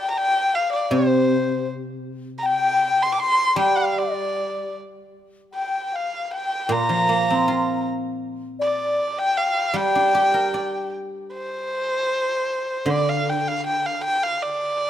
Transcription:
0.00 0.55 G5 medium
0.10 0.19 A#5 medium
0.18 0.56 G5 loud
0.54 0.93 F5 medium
0.54 0.72 F5 medium
0.73 0.94 D5 medium
0.91 3.19 C3 medium
0.91 1.01 C5 medium
0.91 1.69 C5 medium
0.99 1.09 D5 medium
1.07 1.70 C5 medium
2.38 2.47 A#5 medium
2.43 3.21 G5 loud
2.43 3.04 G5 loud
3.02 3.13 C6 loud
3.14 3.21 D6 medium
3.19 3.59 C6 loud
3.19 3.58 C6 loud
3.56 5.92 G3 medium
3.56 4.00 G5 medium
3.56 3.79 G5 medium
3.77 4.00 F5 medium
3.98 4.76 D5 medium
5.53 5.87 G5 medium
5.87 5.95 G5 medium
5.87 5.97 G5 medium
5.93 6.35 F5 medium
5.93 6.33 F5 medium
6.34 6.73 G5 medium
6.69 8.98 A#2 medium
6.69 7.85 A#5 loud
6.69 7.85 A#5 medium
6.89 8.41 F3 soft
7.09 8.61 A#3 soft
7.30 8.81 C4 soft
7.48 8.99 F4 soft
8.59 9.13 D5 medium
8.59 9.20 D5 medium
9.17 9.71 G5 medium
9.17 9.39 G5 loud
9.37 9.77 F5 medium
9.74 12.11 G3 medium
9.74 10.89 G5 medium
9.74 10.94 G5 loud
9.95 11.53 D4 soft
10.14 11.73 G4 soft
10.34 11.92 A#4 soft
10.54 12.11 D5 soft
11.34 12.91 C5 medium
12.86 14.89 D3 medium
12.90 13.10 D5 loud
13.09 13.31 F5 medium
13.29 13.49 G5 medium
13.48 13.65 F5 medium
13.67 13.87 G5 medium
13.86 14.03 F5 medium
14.04 14.24 G5 loud
14.23 14.43 F5 medium
14.42 14.89 D5 loud

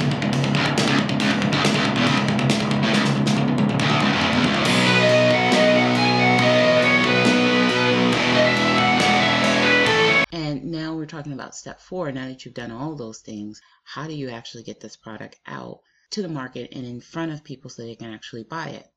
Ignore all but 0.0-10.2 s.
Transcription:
0.00 0.10 C#1 medium
0.00 0.10 C#2 medium
0.00 kick medium
0.11 0.21 C#1 medium
0.11 0.21 C#2 medium
0.11 kick medium
0.22 0.32 C#1 medium
0.22 0.32 C#2 medium
0.22 kick medium
0.33 0.43 C#1 medium
0.33 0.44 C#2 medium
0.33 kick medium
0.33 crash medium
0.44 0.54 C#1 medium
0.44 0.55 C#2 medium
0.44 kick medium
0.55 0.65 D1 loud
0.55 0.65 D2 loud
0.55 kick loud
0.66 0.76 C#1 medium
0.66 0.77 C#2 medium
0.66 kick loud
0.78 0.87 C#1 medium
0.78 0.87 C#2 medium
0.78 snare loud
0.78 crash medium
0.88 0.97 C#1 loud
0.88 0.98 C#2 loud
0.88 kick loud
0.99 1.08 C#1 medium
0.99 1.08 C#2 medium
0.99 kick loud
1.09 1.19 C#1 medium
1.09 1.20 C#2 medium
1.09 kick medium
1.20 1.30 C#1 loud
1.20 1.30 C#2 loud
1.20 kick loud
1.20 crash medium
1.31 1.41 C#1 medium
1.31 1.41 C#2 medium
1.31 kick medium
1.42 1.52 C#1 medium
1.42 1.53 C#2 medium
1.42 kick medium
1.53 1.63 D1 loud
1.53 1.63 D2 loud
1.53 kick medium
1.64 1.74 C#1 medium
1.64 1.74 C#2 medium
1.64 snare loud
1.64 crash medium
1.74 1.84 C#1 loud
1.74 1.85 C#2 loud
1.74 kick loud
1.85 1.95 C#1 medium
1.85 1.96 C#2 medium
1.85 kick medium
1.96 2.06 E1 loud
1.96 2.06 E2 loud
1.96 kick medium
2.07 2.17 C#1 medium
2.07 2.17 C#2 loud
2.07 kick loud
2.07 crash medium
2.17 2.28 C#1 medium
2.17 2.29 C#2 medium
2.17 kick medium
2.28 2.38 C#1 medium
2.28 2.40 C#2 medium
2.28 kick loud
2.39 2.49 C#1 medium
2.39 2.50 C#2 medium
2.39 kick medium
2.50 2.60 C#1 medium
2.50 2.61 C#2 medium
2.50 snare loud
2.50 crash medium
2.60 2.71 C#1 medium
2.60 2.71 C#2 medium
2.60 kick loud
2.71 2.82 C#1 medium
2.71 2.82 C#2 medium
2.71 kick medium
2.83 2.93 A1 medium
2.83 2.93 A2 loud
2.93 3.04 C#1 loud
2.93 3.03 C#2 loud
2.93 snare medium
3.04 3.15 C#1 medium
3.04 3.14 C#2 medium
3.04 snare medium
3.15 3.25 C#1 medium
3.15 3.26 C#2 medium
3.26 3.36 C#1 medium
3.26 3.36 C#2 medium
3.26 snare medium
3.37 3.47 C#1 medium
3.37 3.47 C#2 medium
3.37 high tom medium
3.47 3.57 C#1 medium
3.47 3.58 C#2 medium
3.58 3.68 C#1 medium
3.58 3.69 C#2 medium
3.58 high tom medium
3.69 3.79 C#1 medium
3.69 3.81 C#2 medium
3.69 mid tom medium
3.80 4.00 D1 loud
3.80 4.01 D2 loud
3.80 kick loud
3.90 mid tom medium
4.00 4.12 C#1 loud
4.00 4.12 C#2 medium
4.00 mid tom loud
4.12 4.32 D1 loud
4.12 4.33 D2 loud
4.21 mid tom loud
4.33 4.43 E1 loud
4.33 4.44 E2 loud
4.33 floor tom medium
4.44 4.65 C#1 medium
4.44 4.66 C#2 loud
4.44 floor tom loud
4.54 floor tom loud
4.65 4.85 B1 loud
4.65 5.52 B2 medium
4.65 5.53 F#3 loud
4.65 5.54 B3 medium
4.65 kick loud
4.65 crash loud
4.65 crash medium
4.87 5.06 B1 loud
4.87 4.98 B4 medium
5.00 5.33 D#5 loud
5.08 5.28 B1 medium
5.08 crash medium
5.31 5.50 B1 medium
5.31 5.54 F#5 medium
5.31 kick loud
5.51 5.71 B1 medium
5.51 6.38 B2 medium
5.51 6.39 F#3 medium
5.51 6.42 B3 medium
5.51 5.74 D#5 loud
5.51 snare loud
5.51 crash medium
5.74 5.93 B1 medium
5.74 5.82 F#5 loud
5.95 6.33 B1 loud
5.95 6.19 G#5 loud
5.95 crash medium
6.20 6.41 F#5 loud
6.38 6.58 B1 loud
6.38 7.25 B2 medium
6.38 7.26 F#3 medium
6.38 7.28 B3 loud
6.38 6.62 D#5 loud
6.38 kick loud
6.38 crash medium
6.60 6.79 A1 loud
6.60 6.79 D#5 loud
6.77 6.83 B4 medium
6.82 7.02 E2 medium
6.82 7.04 C#5 medium
6.82 crash medium
7.04 7.23 B1 medium
7.04 7.89 B4 medium
7.04 kick medium
7.25 7.45 B1 medium
7.25 8.12 B2 medium
7.25 8.13 F#3 medium
7.25 8.13 B3 loud
7.25 snare loud
7.25 crash medium
7.48 7.67 B1 medium
7.69 7.88 B2 loud
7.69 crash medium
7.91 8.10 B1 loud
8.12 8.32 E1 loud
8.12 8.98 E2 medium
8.12 8.99 B2 loud
8.12 9.01 E3 loud
8.12 kick loud
8.12 crash medium
8.34 8.53 E1 medium
8.34 8.45 D#5 loud
8.45 8.79 E5 loud
8.56 8.75 E1 medium
8.56 crash medium
8.77 8.97 E1 medium
8.77 8.97 F#5 loud
8.77 kick loud
8.98 9.19 E1 loud
8.98 9.84 E2 medium
8.98 9.85 B2 medium
8.98 9.86 E3 medium
8.98 9.19 F#5 loud
8.98 snare loud
8.98 crash medium
9.20 9.40 E1 medium
9.20 9.41 E5 loud
9.43 9.80 E1 loud
9.43 9.65 C#5 loud
9.43 crash medium
9.63 9.84 B4 medium
9.85 10.05 A1 loud
9.85 10.24 A2 medium
9.85 10.24 E3 loud
9.85 10.24 A3 loud
9.85 10.08 A4 medium
9.85 kick loud
9.85 crash medium
10.07 10.24 F#1 medium
10.07 10.24 C#5 medium

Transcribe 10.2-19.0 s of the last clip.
And now we're talking about step four. Now that you've done all those things, how do you actually get this product out? To the market and in front of people so they can actually buy it.